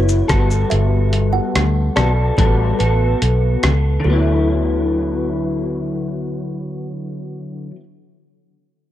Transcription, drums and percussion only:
0.09 shaker medium
0.29 kick medium
0.29 cross-stick medium
0.29 closed hi-hat soft
0.29 shaker soft
0.51 shaker medium
0.71 closed hi-hat medium
1.13 closed hi-hat soft
1.55 cross-stick medium
1.55 closed hi-hat medium
1.97 cross-stick medium
1.97 closed hi-hat soft
2.38 kick medium
2.38 closed hi-hat medium
2.80 closed hi-hat soft
3.22 closed hi-hat medium
3.63 cross-stick medium
3.63 closed hi-hat soft

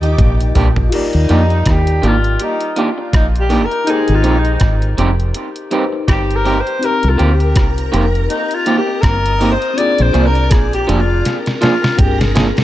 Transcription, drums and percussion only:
0.03 closed hi-hat soft
0.18 kick loud
0.18 closed hi-hat medium
0.18 high tom medium
0.40 closed hi-hat medium
0.55 mid tom medium
0.55 open hi-hat medium
0.76 floor tom medium
0.92 closed hi-hat medium
0.92 crash medium
1.13 closed hi-hat medium
1.29 closed hi-hat medium
1.50 closed hi-hat soft
1.66 kick loud
1.66 cross-stick loud
1.66 closed hi-hat medium
1.87 closed hi-hat medium
2.03 closed hi-hat medium
2.24 closed hi-hat soft
2.40 closed hi-hat medium
2.61 closed hi-hat soft
2.76 closed hi-hat medium
3.13 kick loud
3.13 cross-stick loud
3.13 closed hi-hat medium
3.36 closed hi-hat medium
3.50 open hi-hat medium
3.71 closed hi-hat soft
3.87 closed hi-hat medium
4.08 closed hi-hat medium
4.24 closed hi-hat medium
4.45 closed hi-hat soft
4.60 kick loud
4.60 cross-stick loud
4.60 closed hi-hat medium
4.82 closed hi-hat medium
4.98 closed hi-hat medium
5.20 closed hi-hat soft
5.34 closed hi-hat loud
5.56 closed hi-hat soft
5.71 closed hi-hat medium
6.08 kick loud
6.08 cross-stick loud
6.08 closed hi-hat medium
6.31 closed hi-hat medium
6.46 open hi-hat medium
6.67 closed hi-hat soft
6.83 closed hi-hat medium
7.03 closed hi-hat medium
7.19 closed hi-hat medium
7.40 closed hi-hat soft
7.56 kick loud
7.56 cross-stick loud
7.56 closed hi-hat loud
7.78 closed hi-hat medium
7.94 closed hi-hat medium
8.15 closed hi-hat soft
8.30 closed hi-hat loud
8.51 closed hi-hat medium
8.66 closed hi-hat medium
9.03 kick loud
9.03 cross-stick loud
9.03 closed hi-hat medium
9.26 closed hi-hat medium
9.41 open hi-hat medium
9.62 closed hi-hat soft
9.78 closed hi-hat medium
9.98 closed hi-hat medium
10.14 closed hi-hat medium
10.35 closed hi-hat soft
10.51 kick loud
10.51 cross-stick loud
10.51 closed hi-hat loud
10.73 closed hi-hat medium
10.89 closed hi-hat medium
11.25 snare medium
11.25 closed hi-hat medium
11.46 snare medium
11.46 closed hi-hat soft
11.62 snare medium
11.62 closed hi-hat medium
11.84 snare medium
11.99 kick loud
11.99 closed hi-hat medium
11.99 mid tom medium
12.21 snare medium
12.21 closed hi-hat medium
12.35 snare medium
12.35 closed hi-hat medium
12.57 snare medium
12.57 closed hi-hat soft

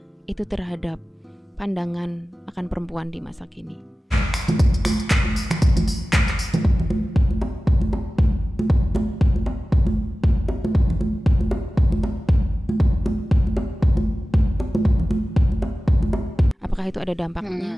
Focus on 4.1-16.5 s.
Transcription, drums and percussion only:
4.34 finger snap medium
4.34 open hi-hat medium
4.48 closed hi-hat soft
4.48 high conga medium
4.48 low conga medium
4.59 kick loud
4.59 closed hi-hat medium
4.74 closed hi-hat soft
4.85 finger snap medium
4.85 open hi-hat loud
4.85 high conga medium
5.00 closed hi-hat soft
5.11 kick loud
5.11 clap loud
5.11 closed hi-hat medium
5.25 high conga medium
5.36 open hi-hat loud
5.51 finger snap medium
5.51 closed hi-hat medium
5.51 low conga medium
5.62 kick loud
5.62 closed hi-hat medium
5.77 closed hi-hat medium
5.77 high conga medium
5.77 low conga medium
5.88 open hi-hat loud
6.13 kick loud
6.13 clap loud
6.13 closed hi-hat medium
6.13 high conga medium
6.28 clap soft
6.28 closed hi-hat soft
6.39 open hi-hat loud
6.54 closed hi-hat soft
6.54 high conga medium
6.54 low conga medium
6.65 kick loud
6.80 low conga medium
6.90 high conga medium
7.16 kick loud
7.31 high conga medium
7.41 high bongo medium
7.67 kick loud
7.81 high conga medium
7.93 high bongo medium
8.18 kick loud
8.18 high conga medium
8.59 high conga medium
8.70 kick loud
8.95 high bongo soft
8.95 high conga medium
9.21 kick loud
9.36 high conga medium
9.46 high bongo medium
9.72 kick loud
9.87 high conga medium
10.24 kick loud
10.24 high conga medium
10.48 high bongo medium
10.64 high conga medium
10.75 kick loud
10.90 low conga medium
11.01 high conga medium
11.26 kick loud
11.41 high conga medium
11.51 high bongo medium
11.77 kick loud
11.92 high conga medium
12.03 high bongo medium
12.29 kick loud
12.29 high conga medium
12.69 high conga medium
12.80 kick loud
13.06 high bongo soft
13.06 high conga medium
13.31 kick loud
13.47 high conga medium
13.57 high bongo medium
13.82 kick loud
13.97 high conga medium
14.34 kick loud
14.34 high conga medium
14.60 high bongo soft
14.75 high conga loud
14.85 kick loud
15.00 low conga medium
15.11 high conga medium
15.36 kick loud
15.52 high conga medium
15.62 high bongo medium
15.88 kick loud
16.03 high conga medium
16.13 high bongo medium
16.39 kick loud
16.39 high conga medium

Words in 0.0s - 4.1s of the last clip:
itu terhadap pandangan akan perempuan di masa kini?